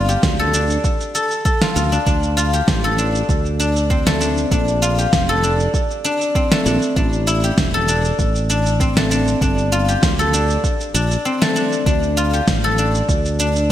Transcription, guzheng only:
Already playing: A3 C4 D4 F4 A4
0.09 G4
0.39 A4
0.54 D4
1.15 A4
1.45 A4
1.62 F4
1.76 F4
1.92 D4
2.06 D4
2.37 F4
2.53 G4
2.84 A4
2.98 D4
3.60 D4
3.90 C4
4.06 A3
4.21 D4
4.51 D4
4.82 F4
4.98 G4
5.29 A4
5.43 D4
6.04 D4
6.35 C4
6.52 A3
6.66 D4
6.96 D4
7.27 E4
7.44 G4
7.74 A4
7.88 D4
8.50 D4
8.81 C4
8.97 A3
9.11 D4
9.42 D4
9.72 F4
9.88 G4
10.19 A4
10.33 D4
10.94 D4
11.25 C4
11.42 A3
11.56 D4
11.86 D4
12.17 F4
12.33 G4
12.64 A4
12.78 D4
13.40 D4

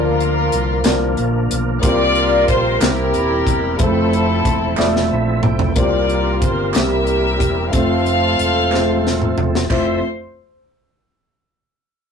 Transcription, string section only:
Already playing: F4 A#4
1.83 F4 A#4 D5
2.51 C5
2.83 E4 G4 A#4
3.80 C4 E4 A4
5.77 F4 A#4 D5
6.42 C5
6.73 G4 A#4 E5
7.71 A4 C5 F5
9.71 C5

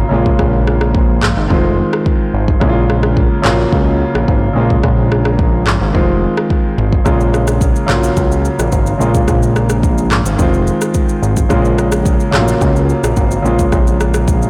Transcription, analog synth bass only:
0.11 A#1
0.39 A#1
1.37 G#1
1.50 F1
2.34 G#1
2.61 A#1
3.45 A#1
3.73 C#2
4.15 A#1
4.28 G#1
4.56 A#1
4.84 A#1
5.81 G#1
5.95 F1
6.78 G#1
7.06 A#1
7.89 A#1
8.17 C#2
8.59 A#1
8.72 G#1
9.00 A#1
9.28 A#1
10.26 G#1
10.39 F1
11.22 G#1
11.50 A#1
12.34 A#1
12.61 C#2
13.04 A#1
13.17 G#1
13.45 A#1
13.72 A#1

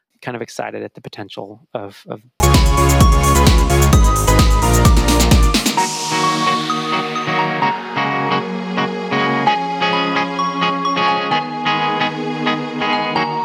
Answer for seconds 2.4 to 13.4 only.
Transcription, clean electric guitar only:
5.77 D#3 F#3 A#3 F#4
6.11 D#3 F#3 A#3 F#4
6.46 D#3 F#3 A#3 F#4
6.92 D#3 F#3 A#3 F#4
7.27 D#3 F#3 A#3 F#4
7.61 C#3 G#3 A#3 F#4
7.96 C#3 G#3 A#3 F#4
8.30 C#3 G#3 A#3 F#4
8.77 C#3 G#3 A#3 F#4
9.11 C#3 G#3 A#3 F#4
9.46 F3 G#3 C#4 G#4
9.81 F3 G#3 C#4 G#4
10.15 F3 G#3 C#4 G#4
10.61 F3 G#3 C#4 G#4
10.96 F3 G#3 C#4 G#4
11.31 D#3 G#3 B3 G#4
11.65 D#3 G#3 B3 G#4
12.00 D#3 G#3 B3 G#4
12.46 D#3 G#3 B3 G#4
12.80 D#3 G#3 B3 G#4
13.15 D#3 F#3 A#3 F#4

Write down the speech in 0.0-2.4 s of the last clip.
kind of excited at the potential of of